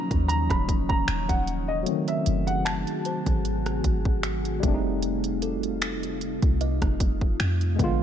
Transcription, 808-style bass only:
0.11 D#2
0.51 D#1
1.09 D#1
1.30 D#1
2.27 F#1
3.27 G#1
3.85 G#1
4.63 F1
6.43 C2
6.82 F1
7.40 F2
7.79 A#1

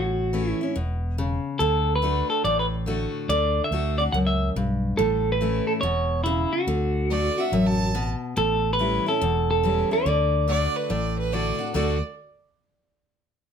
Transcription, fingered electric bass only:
Already playing: A1
0.76 E1
1.60 D2
2.44 A1
3.29 D2
3.71 D2
4.13 C#2
4.56 B1
4.98 A1
5.83 E1
6.67 D2
7.52 A1
8.37 A1
9.22 E1
10.05 D2
10.90 A1
11.75 D2

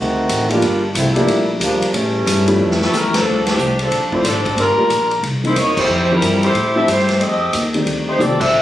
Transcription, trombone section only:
Already playing: D#3 A3 C4 F#4
0.49 G3 A#3 D4 F4
0.95 F3 A3 C4 E4
1.15 G3 A#3 D4 E4
1.61 F3 G3 A#3 D4
1.94 E3 G3 A3 C#4

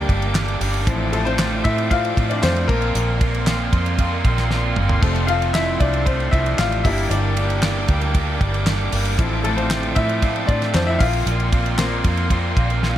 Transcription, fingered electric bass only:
0.09 G1
0.61 G1
0.87 A1
1.65 A2
2.17 A2
2.43 F2
2.69 A#1
2.95 A#1
3.73 F2
4.25 A#1
4.77 G1
5.03 F1
5.80 C2
6.33 C2
6.59 A1
6.85 G1
7.10 G1
7.89 D2
8.41 G1
8.93 G1
9.19 A1
9.96 A2
10.49 A2
10.74 F2
11.01 A#1
11.26 A#1
12.05 F2
12.57 A#1

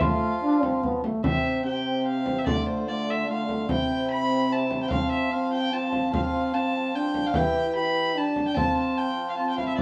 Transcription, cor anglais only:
0.01 F4
1.25 G4
1.66 G4
2.47 F4
2.89 F4
3.30 F4
3.71 E4
4.92 F4
5.33 F4
5.73 F4
6.14 F4
6.54 F4
7.35 G4
7.76 G4
8.57 F4
9.38 F4
9.58 E4

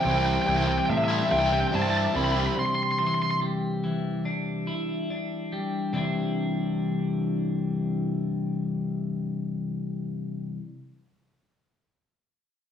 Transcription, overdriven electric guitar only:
0.03 C3 G3 C4 E4
0.45 C3 G3 C4 E4
0.67 muted overdriven electric guitar stroke
1.08 G3 C4 E4
1.29 C3 G3 C4 E4
1.51 muted overdriven electric guitar stroke
1.72 C3 G3 C4 E4
2.14 C3 G3 C4 E4
2.35 G3 C4 E4

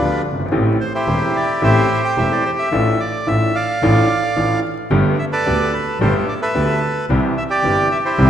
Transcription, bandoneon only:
Already playing: D4 F4 B4
0.81 C5
0.94 E4 G4 C5
1.36 D5
1.64 G4 C5 E5
2.04 G5
2.18 E5
2.32 D5
2.45 C5
2.59 E5
3.00 D5
3.27 E5
3.55 D5 F5
5.19 E5
5.32 A4 B4 D5
5.73 B4
6.01 A4 C5
6.29 D5
6.42 A4 B4 E5
7.38 E5
7.50 G4 D5
7.92 E5
8.05 E4 G4 C5

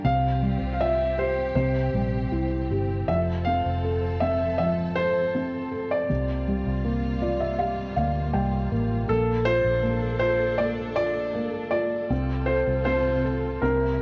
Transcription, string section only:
0.03 C3 C4 F4 G4
1.57 C4
3.07 F3 A4
6.09 C3 G3 A#3 F4
9.09 D4 A4
12.12 C3 C4 F4 A4
13.63 C3 G3 A#3 E4

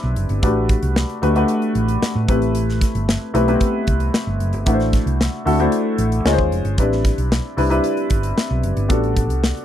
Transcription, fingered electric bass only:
0.04 B1
0.17 F#1
0.30 G1
0.43 A1
0.83 C2
1.23 D2
1.75 A1
2.02 muted fingered electric bass stroke
2.15 A2
2.28 A1
2.95 G1
3.34 B1
3.88 C2
4.27 G1
4.40 F#1
4.54 G1
4.67 A1
5.06 C2
5.46 D2
5.98 A1
6.25 C#2
6.39 D#2
6.51 F1
6.65 G1
6.78 A1
7.18 B1
7.57 C2
8.11 G1
8.51 B1
8.63 F#1
8.77 G1
8.90 A1
9.30 C2

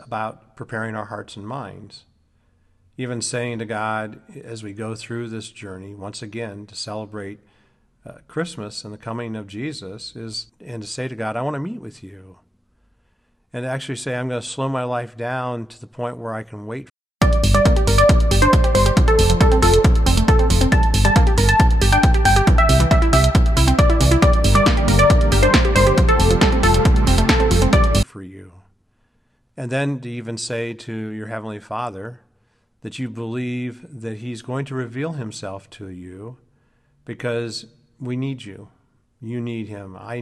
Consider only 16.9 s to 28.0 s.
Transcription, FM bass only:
17.44 G1
17.87 G1
18.31 G1
18.75 G1
19.19 F1
19.62 F1
20.06 F1
20.50 F1
20.94 G1
21.38 G1
21.82 G1
22.25 G1
22.69 C2
23.13 C2
23.57 C2
24.01 C2
24.44 G1
24.88 G1
25.32 G1
25.76 G1
26.19 F1
26.63 F1
27.07 F1
27.51 F1
27.95 G1

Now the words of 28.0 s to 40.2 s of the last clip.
for you. And then to even say to your Heavenly Father that you believe that He's going to reveal Himself to you because we need you. You need Him. I